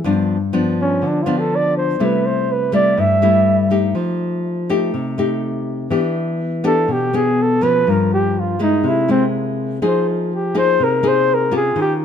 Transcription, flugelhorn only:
0.81 C#4
1.07 D4
1.23 F4
1.39 A4
1.56 D5
1.77 C5
2.05 B4
2.26 C5
2.52 B4
2.75 D5
3.00 E5
6.67 A4
6.92 G4
7.16 G#4
7.42 A4
7.63 B4
7.90 A#4
8.14 G4
8.39 F4
8.62 D#4
8.88 E4
9.11 C4
9.87 C5
10.10 D#4
10.35 G4
10.58 C5
10.84 A#4
11.08 C5
11.34 A#4
11.57 G#4
11.82 G4

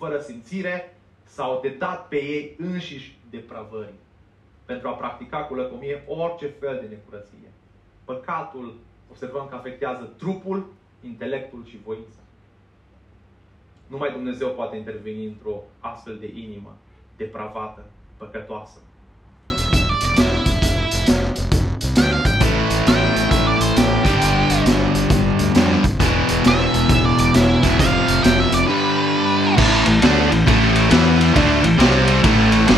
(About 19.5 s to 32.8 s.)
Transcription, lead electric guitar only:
Already playing: E5
19.74 E5
19.89 D5
20.05 D5
20.20 E4
21.98 G5
22.13 F5
22.27 G5
22.88 G5
23.31 E5
23.47 D5
23.62 C5
23.77 G4
26.47 E5
26.92 E5
27.05 D5
27.20 D5
27.34 E4
27.80 F5
28.23 G5
28.40 E5
28.54 D5
28.67 B4

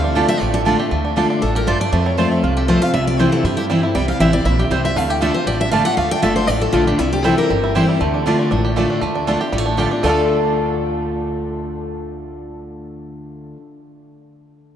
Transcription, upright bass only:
Already playing: D2
0.41 A1
0.92 D2
1.43 A1
1.93 F2
2.43 C2
2.94 C2
3.44 G2
3.95 C2
4.20 A1
4.45 A#1
4.70 C2
4.96 D2
5.46 A1
5.97 D2
6.23 G1
6.48 A1
6.73 A#1
6.99 C2
7.50 G1
8.01 D2
8.51 A1
9.02 D2
9.53 A1
10.03 D2

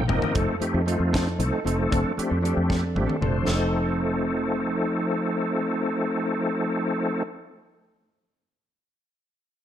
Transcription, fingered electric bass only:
0.10 F1
0.35 F1
0.61 muted fingered electric bass stroke
0.74 F2
1.00 F2
1.39 C2
1.65 F1
1.93 F1
2.18 muted fingered electric bass stroke
2.31 F2
2.57 F2
2.95 A1
3.22 F1
3.47 F1

